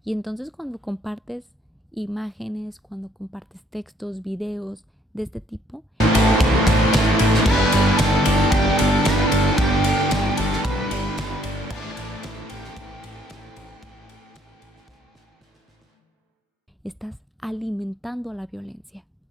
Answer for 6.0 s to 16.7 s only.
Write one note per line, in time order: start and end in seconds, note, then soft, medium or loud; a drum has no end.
6.00 6.13 A2 loud
6.00 6.39 A2 medium
6.00 6.13 E3 loud
6.00 6.40 E3 medium
6.00 6.66 E3 medium
6.00 6.12 A3 loud
6.00 6.14 A3 medium
6.00 6.41 A3 medium
6.00 6.15 C4 medium
6.00 6.39 C4 medium
6.00 6.14 E4 medium
6.00 6.13 G4 medium
6.00 6.12 A4 medium
6.13 6.31 A1 loud
6.13 6.92 A2 medium
6.13 6.93 E3 medium
6.13 6.92 A3 medium
6.13 6.68 C4 medium
6.13 6.67 E4 medium
6.13 8.25 G4 medium
6.13 6.64 A4 medium
6.13 ride medium
6.40 6.57 C2 medium
6.40 6.93 A2 medium
6.40 6.69 E3 loud
6.40 6.67 A3 loud
6.40 7.18 C4 medium
6.40 kick loud
6.40 ride medium
6.66 6.84 A1 medium
6.66 7.47 E3 medium
6.66 6.95 A3 medium
6.66 6.93 C4 medium
6.66 6.93 E4 medium
6.66 6.94 A4 medium
6.66 kick medium
6.66 ride medium
6.70 6.94 E3 medium
6.92 7.11 A1 loud
6.92 7.45 A2 medium
6.92 7.44 E3 medium
6.92 7.46 E3 medium
6.92 7.46 A3 medium
6.92 7.45 C4 medium
6.92 7.46 E4 medium
6.92 7.46 A4 medium
6.92 snare loud
6.92 ride medium
7.19 7.37 A1 medium
7.19 7.46 C4 medium
7.19 ride medium
7.34 snare soft
7.45 7.63 G1 loud
7.45 7.99 G2 loud
7.45 9.58 G2 medium
7.45 8.00 D3 medium
7.45 7.99 D3 medium
7.45 7.75 G3 medium
7.45 8.00 G3 loud
7.45 7.71 B3 medium
7.45 7.75 B3 medium
7.45 7.74 D4 loud
7.45 7.73 G4 loud
7.45 7.97 B4 loud
7.45 kick loud
7.45 crash loud
7.72 7.90 G1 medium
7.72 7.99 G3 medium
7.72 8.77 B3 medium
7.72 8.00 B3 medium
7.72 8.01 D4 medium
7.72 8.02 G4 medium
7.72 ride medium
7.97 8.16 G1 loud
7.97 8.50 G2 medium
7.97 8.51 D3 medium
7.97 8.29 G3 medium
7.97 8.53 G3 medium
7.97 8.28 B3 medium
7.97 8.50 D4 medium
7.97 8.53 A4 medium
7.97 snare loud
7.97 ride loud
8.01 8.27 D4 medium
8.01 8.25 G4 medium
8.25 8.43 G1 loud
8.25 9.05 D3 medium
8.25 9.09 G3 medium
8.25 8.80 B3 medium
8.25 8.78 D4 medium
8.25 10.38 G4 medium
8.25 8.78 G4 medium
8.25 ride medium
8.29 9.04 G2 medium
8.29 8.81 G3 medium
8.50 8.69 G1 loud
8.50 9.04 G2 loud
8.50 8.79 D3 loud
8.50 8.78 G3 medium
8.50 9.32 D4 medium
8.50 8.79 G4 medium
8.50 kick loud
8.50 ride loud
8.77 8.96 G1 medium
8.77 9.05 D3 medium
8.77 9.07 G3 medium
8.77 9.04 B3 medium
8.77 9.05 D4 medium
8.77 9.07 G4 medium
8.77 9.02 A4 loud
8.77 ride medium
8.81 9.04 G3 medium
9.03 9.23 G1 loud
9.03 9.57 G2 medium
9.03 9.58 D3 medium
9.03 9.59 G3 medium
9.03 9.57 B3 medium
9.03 9.59 B3 medium
9.03 9.60 D4 medium
9.03 9.27 B4 loud
9.03 snare loud
9.03 ride loud
9.07 9.59 G3 medium
9.07 9.61 G4 medium
9.28 9.57 A4 medium
9.32 9.49 G1 medium
9.32 10.10 D4 medium
9.32 ride medium
9.54 10.38 G4 medium
9.58 9.92 G1 loud
9.58 10.10 G2 loud
9.58 10.12 G2 medium
9.58 10.10 D3 medium
9.58 10.12 D3 medium
9.58 10.12 G3 loud
9.58 9.87 G3 loud
9.58 9.83 B3 medium
9.58 9.85 B3 medium
9.58 9.84 D4 medium
9.58 9.84 G4 medium
9.58 kick loud
9.58 ride loud
9.84 10.10 G3 medium
9.84 10.90 B3 medium
9.84 10.11 B3 medium
9.84 10.12 D4 medium
9.84 10.14 G4 medium
9.84 ride medium
10.10 10.28 G1 loud
10.10 10.63 G2 medium
10.10 10.65 D3 medium
10.10 10.41 G3 medium
10.10 10.66 G3 medium
10.10 10.39 B3 medium
10.10 10.63 D4 medium
10.10 10.38 D4 medium
10.10 10.38 G4 medium
10.10 snare loud
10.10 ride loud
10.37 10.55 G1 medium
10.37 11.21 G3 medium
10.37 10.92 B3 medium
10.37 10.91 D4 medium
10.37 12.49 G4 medium
10.37 10.90 G4 medium
10.37 10.63 A4 medium
10.37 ride medium
10.41 11.17 G2 medium
10.41 11.18 D3 medium
10.41 10.93 G3 medium
10.53 snare soft
10.64 10.81 B1 loud
10.64 11.16 G2 medium
10.64 10.92 D3 medium
10.64 10.91 G3 loud
10.64 11.42 D4 medium
10.64 11.40 B4 medium
10.64 kick loud
10.64 ride medium
10.91 11.08 G1 medium
10.91 11.17 D3 medium
10.91 11.19 G3 medium
10.91 11.17 G3 medium
10.91 11.16 B3 medium
10.91 11.17 B3 medium
10.91 11.18 D4 medium
10.91 11.20 G4 medium
10.91 ride medium
11.17 11.34 G1 medium
11.17 11.69 G2 medium
11.17 11.69 D3 medium
11.17 11.70 G3 medium
11.17 11.71 G3 medium
11.17 11.70 B3 medium
11.17 11.69 B3 medium
11.17 11.70 D4 medium
11.17 11.72 G4 medium
11.17 snare loud
11.17 ride loud
11.44 11.60 G1 medium
11.44 11.70 D4 medium
11.44 ride medium
11.70 11.87 A1 loud
11.70 13.81 A2 medium
11.70 12.23 A2 medium
11.70 11.95 E3 medium
11.70 12.23 E3 loud
11.70 12.24 E3 loud
11.70 12.25 A3 loud
11.70 11.99 C4 loud
11.70 12.26 D4 loud
11.70 11.98 E4 loud
11.70 11.97 A4 loud
11.70 kick loud
11.70 crash loud
11.95 12.14 A1 medium
11.95 13.02 E3 medium
11.95 12.25 E4 medium
11.95 12.26 A4 medium
11.95 ride medium
12.00 12.24 C4 medium
12.23 12.41 A1 medium
12.23 12.77 A2 medium
12.23 13.29 E3 medium
12.23 12.78 E3 medium
12.23 12.79 A3 medium
12.23 12.76 C4 medium
12.23 12.53 C4 medium
12.23 12.49 E4 loud
12.23 12.51 E4 medium
12.23 12.49 A4 medium
12.23 snare loud
12.23 ride loud
12.49 12.67 A1 medium
12.49 13.31 E3 medium
12.49 13.33 A3 medium
12.49 13.04 C4 medium
12.49 13.03 E4 medium
12.49 15.37 G4 medium
12.49 14.61 G4 medium
12.49 13.02 A4 medium
12.49 ride medium
12.54 13.29 A2 medium
12.64 snare soft
12.76 12.93 A1 loud
12.76 13.29 A2 loud
12.76 13.06 E3 loud
12.76 13.03 A3 loud
12.76 13.52 C4 medium
12.76 kick loud
12.76 ride loud
13.02 13.20 A1 medium
13.02 13.81 E3 medium
13.02 13.31 E3 medium
13.02 13.31 A3 medium
13.02 13.30 C4 medium
13.02 13.31 E4 medium
13.02 13.32 A4 medium
13.02 ride medium
13.28 13.47 A1 medium
13.28 13.81 A2 medium
13.28 13.82 E3 medium
13.28 14.61 A3 medium
13.28 13.83 A3 medium
13.28 13.82 C4 medium
13.28 13.83 E4 medium
13.28 snare loud
13.28 ride loud
13.32 13.84 A4 medium
13.54 13.73 A1 medium
13.54 14.35 C4 medium
13.54 ride medium
13.82 14.16 A1 loud
13.82 14.35 A2 medium
13.82 14.33 A2 medium
13.82 14.07 E3 medium
13.82 14.34 E3 loud
13.82 14.35 E3 loud
13.82 14.35 A3 loud
13.82 14.11 C4 loud
13.82 14.09 E4 loud
13.82 14.08 A4 loud
13.82 kick loud
13.82 ride loud
14.08 15.13 E3 medium
14.08 14.35 C4 medium
14.08 14.36 E4 medium
14.08 14.37 A4 medium
14.08 ride medium
14.34 14.52 A1 loud
14.34 14.87 A2 medium
14.34 14.88 E3 medium
14.34 14.87 E3 medium
14.34 14.88 A3 medium
14.34 14.63 C4 medium
14.34 14.87 C4 medium
14.34 14.61 E4 medium
14.34 14.59 A4 medium
14.34 snare loud
14.34 ride loud
14.60 14.79 A1 medium
14.60 15.40 E3 medium
14.60 15.40 A3 medium
14.60 15.14 C4 medium
14.60 15.13 E4 medium
14.60 15.94 G4 medium
14.60 15.12 A4 medium
14.60 ride medium
14.65 15.38 A2 medium
14.76 snare soft
14.88 15.05 C2 loud
14.88 15.39 A2 loud
14.88 15.15 E3 loud
14.88 15.13 A3 loud
14.88 15.65 C4 medium
14.88 kick loud
14.88 snare medium
15.13 15.31 A1 medium
15.13 15.94 E3 medium
15.13 15.40 E3 medium
15.13 15.41 A3 medium
15.13 15.40 C4 medium
15.13 15.41 E4 medium
15.13 15.42 A4 medium
15.13 snare medium
15.40 15.57 A1 medium
15.40 15.92 A2 medium
15.40 15.92 E3 medium
15.40 15.93 E3 medium
15.40 15.94 A3 medium
15.40 15.93 A3 medium
15.40 15.92 C4 medium
15.40 15.93 E4 medium
15.40 15.93 A4 medium
15.40 snare medium
15.54 snare medium
15.66 15.84 A1 medium
15.66 15.94 C4 medium
15.66 snare loud
15.81 snare loud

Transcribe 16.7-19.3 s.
estás alimentando a la violencia.